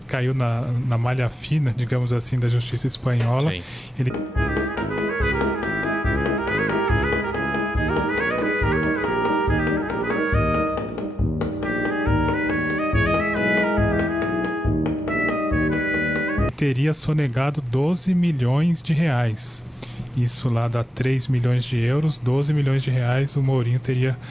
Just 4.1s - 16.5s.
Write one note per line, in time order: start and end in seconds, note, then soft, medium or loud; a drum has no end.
4.14 4.23 G3 soft
4.14 4.24 D#4 medium
4.14 davul high medium
4.26 davul high soft
4.35 4.59 C#2 medium
4.35 4.50 E4 medium
4.35 4.49 G#4 medium
4.35 davul low medium
4.47 4.73 D#4 medium
4.47 4.70 G4 medium
4.47 davul high soft
4.55 4.64 G#3 medium
4.55 4.65 E4 medium
4.55 davul high medium
4.68 4.80 E4 medium
4.68 4.76 G#4 medium
4.68 davul high soft
4.76 5.02 G#1 medium
4.76 4.82 A#4 medium
4.76 davul high medium
4.81 4.86 E4 medium
4.89 5.12 G#4 medium
4.89 5.11 B4 medium
4.89 davul high soft
4.98 5.08 G#3 medium
4.98 5.08 E4 medium
4.98 davul high medium
5.09 5.22 A#4 medium
5.09 5.24 C#5 medium
5.20 5.45 C#2 medium
5.20 5.31 G#4 medium
5.20 5.33 B4 loud
5.20 davul low medium
5.32 5.55 G4 medium
5.32 5.57 A#4 medium
5.32 davul high soft
5.41 5.51 G#3 medium
5.41 5.51 E4 medium
5.41 davul high medium
5.53 5.63 E4 medium
5.53 5.63 G#4 medium
5.53 davul high soft
5.62 5.88 G#1 medium
5.62 5.85 E4 medium
5.62 5.86 G4 loud
5.62 davul high medium
5.75 davul high soft
5.83 5.93 G#3 medium
5.83 5.92 E4 medium
5.83 6.04 E4 medium
5.83 6.04 G#4 medium
5.83 davul high medium
6.04 6.30 C#2 loud
6.04 6.18 E4 medium
6.04 6.18 G4 medium
6.04 davul low medium
6.16 6.40 E4 medium
6.16 6.39 G#4 medium
6.16 davul high soft
6.26 6.36 G#3 medium
6.26 6.36 E4 medium
6.26 davul high medium
6.38 6.51 G4 medium
6.38 6.49 A#4 medium
6.38 davul high soft
6.47 6.73 G#1 medium
6.47 6.61 G#4 medium
6.47 6.60 B4 loud
6.47 davul high medium
6.58 6.71 A#4 medium
6.58 6.70 C#5 medium
6.58 davul high soft
6.68 6.79 G#3 medium
6.68 6.79 E4 medium
6.68 6.93 G4 medium
6.68 6.90 A#4 medium
6.68 davul high medium
6.88 7.16 C#2 medium
6.88 7.04 E4 medium
6.88 7.05 G#4 medium
6.88 davul low loud
7.02 7.25 G#4 medium
7.02 7.22 B4 medium
7.02 davul high soft
7.12 7.22 G#3 medium
7.12 7.21 E4 medium
7.12 davul high medium
7.23 7.30 G4 medium
7.23 7.28 A#4 medium
7.23 davul high soft
7.33 7.59 C#2 medium
7.33 7.75 E4 medium
7.33 7.73 G#4 medium
7.33 davul high medium
7.45 davul high soft
7.54 7.64 G#3 medium
7.54 7.65 E4 medium
7.54 davul high medium
7.66 davul high soft
7.75 8.01 D#2 medium
7.75 7.92 D#4 medium
7.75 7.90 G#4 medium
7.75 davul low medium
7.87 8.12 G4 medium
7.87 8.11 A#4 medium
7.87 davul high soft
7.97 8.06 G3 medium
7.97 8.07 D#4 medium
7.97 davul high medium
8.09 8.22 G#4 medium
8.09 8.21 B4 medium
8.09 davul high soft
8.18 8.45 A#1 medium
8.18 8.34 A#4 medium
8.18 8.32 C#5 loud
8.18 davul high medium
8.30 8.45 B4 medium
8.30 8.43 D#5 medium
8.38 8.50 G3 medium
8.38 8.48 D#4 medium
8.38 8.65 B4 medium
8.38 davul high medium
8.44 8.65 G#4 medium
8.61 8.86 D#2 loud
8.61 8.78 G4 medium
8.61 8.74 A#4 loud
8.61 davul low medium
8.72 8.98 C#5 medium
8.72 davul high soft
8.77 8.99 A#4 medium
8.83 8.93 G3 medium
8.83 8.93 D#4 medium
8.83 davul high medium
8.94 9.09 G#4 medium
8.94 9.05 B4 medium
8.94 davul high soft
9.04 9.30 A#1 medium
9.04 9.49 G4 medium
9.04 9.48 A#4 loud
9.04 davul high medium
9.16 davul high soft
9.25 9.36 G3 medium
9.25 9.37 D#4 medium
9.25 davul high medium
9.47 9.72 D#2 medium
9.47 9.62 D#4 medium
9.47 9.60 G#4 loud
9.47 davul low medium
9.58 9.80 D#4 medium
9.58 9.79 G4 medium
9.58 davul high soft
9.67 9.78 G3 medium
9.67 9.79 D#4 medium
9.67 davul high medium
9.77 9.86 G4 soft
9.77 9.83 A#4 medium
9.77 davul high soft
9.82 9.95 E4 medium
9.82 9.91 G#4 medium
9.89 10.15 A#1 medium
9.89 10.02 A#4 medium
9.89 davul high medium
9.93 10.04 G4 medium
10.01 10.18 G#4 medium
10.01 10.12 B4 medium
10.01 davul high soft
10.10 10.22 G3 medium
10.10 10.36 C#5 medium
10.10 davul high medium
10.15 10.23 D#4 medium
10.15 10.36 A#4 medium
10.32 10.59 D#2 medium
10.32 10.77 D#5 medium
10.32 davul low medium
10.36 10.79 A#4 medium
10.45 davul high soft
10.54 10.65 G3 medium
10.54 10.66 D#4 medium
10.54 davul high medium
10.67 davul high soft
10.77 11.01 A#1 medium
10.77 davul high medium
10.89 davul high soft
10.98 11.08 G3 medium
10.98 11.08 D#4 soft
10.98 davul high medium
11.10 davul high soft
11.19 11.44 D#2 medium
11.19 12.89 G3 medium
11.19 12.90 D#4 medium
11.19 davul low medium
11.41 davul high medium
11.53 davul high soft
11.62 11.87 A#1 medium
11.62 11.92 G4 medium
11.62 davul high medium
11.75 davul high soft
11.85 davul high medium
11.90 12.07 G#4 medium
12.06 12.31 D#2 medium
12.06 12.35 A#4 medium
12.06 davul low medium
12.28 davul high medium
12.34 12.51 B4 medium
12.40 davul high soft
12.49 12.74 D#2 medium
12.49 12.80 C#5 medium
12.49 davul high medium
12.61 davul high soft
12.70 davul high medium
12.79 12.93 D#5 medium
12.93 13.17 E2 medium
12.93 14.45 G#3 medium
12.93 14.67 E4 medium
12.93 13.08 C#5 loud
12.93 davul low medium
13.06 13.21 D#5 loud
13.14 davul high medium
13.20 13.37 E5 medium
13.27 davul high soft
13.35 13.60 B1 medium
13.35 13.65 B4 loud
13.35 davul high medium
13.48 davul high soft
13.57 davul high medium
13.63 13.79 A#4 medium
13.77 14.04 E2 medium
13.77 13.93 G#4 medium
13.77 davul low medium
13.90 14.10 G4 medium
13.90 davul high soft
13.99 davul high medium
14.08 14.73 G#4 medium
14.08 davul high soft
14.22 14.46 B1 medium
14.22 davul high medium
14.34 davul high soft
14.45 davul high medium
14.56 davul high soft
14.65 14.89 D#2 medium
14.65 16.37 G3 medium
14.65 16.38 D#4 medium
14.65 davul low medium
14.86 davul high medium
14.99 davul high soft
15.08 15.33 A#1 medium
15.08 15.31 E5 medium
15.08 davul high medium
15.20 davul high soft
15.29 15.50 D#5 medium
15.29 davul high medium
15.51 15.76 D#2 medium
15.51 15.69 C#5 medium
15.51 davul low medium
15.70 16.30 B4 medium
15.70 davul high medium
15.85 davul high soft
15.94 16.18 D#2 medium
15.94 davul high medium
16.06 davul high soft
16.16 davul high medium
16.29 16.40 C#5 medium
16.36 16.49 C#2 medium
16.36 16.49 G#3 medium
16.36 16.49 E4 medium
16.36 16.49 D#5 medium
16.36 davul low medium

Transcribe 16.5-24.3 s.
teria sonegado 12 milhões de reais. Isso lá dá 3 milhões de euros, 12 milhões de reais o Mourinho teria